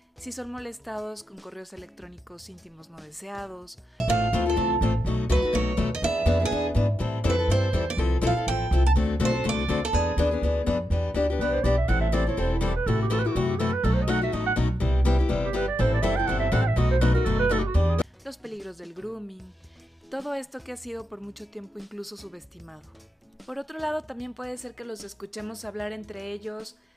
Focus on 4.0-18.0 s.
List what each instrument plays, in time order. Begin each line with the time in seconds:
4.07 upright bass A1, steel-string acoustic guitar E3 A3 C4 F4 A4 F5
4.33 upright bass D2, steel-string acoustic guitar E3 A3 C4 F4 A4
4.46 steel-string acoustic guitar C4 F4 A4
4.56 upright bass C2, steel-string acoustic guitar E3 A3 C4 F4 A4
4.81 upright bass A1, steel-string acoustic guitar E3 A3 C4 F4 A4
5.05 upright bass B1, steel-string acoustic guitar B2 F#3 A3 D#4 F#4
5.29 upright bass C#2, steel-string acoustic guitar B2 F#3 A3 D#4 F#4 B4
5.42 steel-string acoustic guitar A3 D#4 F#4, muted upright bass stroke
5.53 upright bass B1, steel-string acoustic guitar B2 F#3 A3 D#4 F#4 C#5
5.77 upright bass D#2, steel-string acoustic guitar B2 F#3 A3 D#4 F#4
5.95 steel-string acoustic guitar D#5
6.02 upright bass E2, steel-string acoustic guitar E3 B3 D4 G#4 E5
6.26 upright bass F2, steel-string acoustic guitar E3 B3 D4 G#4
6.40 steel-string acoustic guitar B3 D4 G#4
6.45 steel-string acoustic guitar G#4
6.51 upright bass E2, steel-string acoustic guitar E3 B3 D4 G#4
6.75 upright bass G#2, steel-string acoustic guitar E3 B3 D4 G#4
6.99 upright bass A2, steel-string acoustic guitar E3 G3 C4 E4 A4
7.24 upright bass F2, steel-string acoustic guitar E3 G3 C4 E4 A4
7.30 steel-string acoustic guitar B4
7.39 steel-string acoustic guitar C4 E4 A4
7.48 upright bass G2, steel-string acoustic guitar E3 G3 C4 E4 A4 C5
7.73 upright bass E2, steel-string acoustic guitar E3 G3 C4 E4 A4
7.90 steel-string acoustic guitar D5
7.97 upright bass C2, steel-string acoustic guitar F3 C4 E4 A4
8.22 upright bass B1, steel-string acoustic guitar F3 C4 E4 A4
8.27 steel-string acoustic guitar F5
8.36 steel-string acoustic guitar C4 E4 A4, muted upright bass stroke
8.47 upright bass A1, steel-string acoustic guitar F3 C4 E4 A4 G5
8.71 upright bass C2, steel-string acoustic guitar F3 C4 E4 A4
8.86 steel-string acoustic guitar A5
8.95 upright bass D2, steel-string acoustic guitar D3 A3 C4 F#4 A4
9.20 upright bass B1, steel-string acoustic guitar D3 A3 C4 F#4 A4
9.25 steel-string acoustic guitar C5
9.32 steel-string acoustic guitar C4 F#4 A4
9.44 upright bass C2, steel-string acoustic guitar D3 A3 C4 F#4 A4
9.49 steel-string acoustic guitar D5
9.68 upright bass D2, steel-string acoustic guitar D3 A3 C4 F#4 A4
9.85 steel-string acoustic guitar A4
9.93 upright bass E2, steel-string acoustic guitar E3 B3 D4 G#4
10.17 upright bass D#2, steel-string acoustic guitar E3 B3 D4 G#4
10.31 steel-string acoustic guitar B3 D4 G#4
10.42 upright bass D2, steel-string acoustic guitar E3 B3 D4 G#4
10.66 upright bass F2, steel-string acoustic guitar E3 B3 D4 G#4
10.90 upright bass E2, steel-string acoustic guitar E3 B3 D4 G4
11.14 upright bass D2, steel-string acoustic guitar E3 B3 D4 G4
11.30 steel-string acoustic guitar B3 D4 G4
11.39 upright bass C2, steel-string acoustic guitar E3 B3 D4 G4, clarinet B4
11.53 clarinet C5
11.63 upright bass B1, steel-string acoustic guitar E3 B3 D4 G4, clarinet D5
11.77 clarinet E5
11.88 upright bass A1, steel-string acoustic guitar E3 G3 C4 E4 A4, clarinet F#5
12.01 clarinet E5
12.12 steel-string acoustic guitar E3 G3 C4 E4 A4, clarinet D5
12.27 steel-string acoustic guitar C4 E4 A4, clarinet C#5
12.37 upright bass E1, steel-string acoustic guitar E3 G3 C4 E4 A4, clarinet C5
12.54 clarinet E4
12.61 steel-string acoustic guitar E3 G3 C4 E4 A4, clarinet G4
12.76 clarinet B4
12.86 upright bass A1, steel-string acoustic guitar C3 E3 A3 E4 F#4, clarinet A4
13.02 clarinet G4
13.10 steel-string acoustic guitar C3 E3 A3 E4 F#4, clarinet A4
13.19 clarinet B4
13.25 steel-string acoustic guitar A3 E4 F#4, clarinet G4
13.33 upright bass F#2, steel-string acoustic guitar C3 E3 A3 E4, clarinet F#4
13.37 steel-string acoustic guitar F#4
13.48 clarinet G4
13.59 steel-string acoustic guitar C3 E3 A3 E4 F#4, clarinet A4
13.73 clarinet B4
13.83 upright bass B1, steel-string acoustic guitar B2 F#3 A3 D#4 F#4, clarinet A4
13.94 clarinet C5
14.02 clarinet D#5
14.07 steel-string acoustic guitar B2 F#3 A3 D#4 F#4, clarinet F#5
14.22 steel-string acoustic guitar A3 D#4 F#4, clarinet E5
14.32 upright bass A1, steel-string acoustic guitar B2 F#3 A3 D#4 F#4, clarinet D#5
14.46 clarinet F#5
14.56 upright bass B1, steel-string acoustic guitar B2 F#3 A3 D#4 F#4
14.80 upright bass C2, steel-string acoustic guitar C3 G3 B3 E4 G4
15.05 steel-string acoustic guitar C3 G3 B3 E4 G4
15.19 steel-string acoustic guitar B3 E4 G4
15.29 upright bass G1, steel-string acoustic guitar C3 G3 B3 E4 G4
15.45 clarinet G4
15.53 steel-string acoustic guitar C3 G3 B3 E4 G4, clarinet B4
15.68 clarinet D5
15.79 upright bass A1, steel-string acoustic guitar E3 G3 C4 E4 A4, clarinet C5
15.94 clarinet D5
16.02 upright bass F#1, steel-string acoustic guitar E3 G3 C4 E4 A4, clarinet E5
16.16 steel-string acoustic guitar C4 E4 A4, clarinet G5
16.27 upright bass G1, steel-string acoustic guitar E3 G3 C4 E4 A4, clarinet F#5
16.40 clarinet E5
16.52 upright bass A1, steel-string acoustic guitar E3 G3 C4 E4 A4, clarinet F#5
16.61 clarinet G5
16.67 clarinet E5
16.76 upright bass B1, steel-string acoustic guitar B2 F#3 A3 D#4 F#4, clarinet D#5
16.91 clarinet C5
17.01 steel-string acoustic guitar B2 F#3 A3 D#4 F#4, clarinet B4
17.14 steel-string acoustic guitar A3 D#4 F#4, clarinet A#4
17.25 upright bass F#1, steel-string acoustic guitar B2 F#3 A3 D#4 F#4, clarinet A4
17.39 clarinet B4
17.49 steel-string acoustic guitar B2 F#3 A3 D#4 F#4, clarinet A4
17.59 clarinet G4
17.68 clarinet F#4
17.74 upright bass E2, steel-string acoustic guitar E3 B3 D4 G4, clarinet G4
17.90 clarinet G#4
17.98 steel-string acoustic guitar E3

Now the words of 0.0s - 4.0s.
si son molestados con correos electrónicos íntimos no deseados,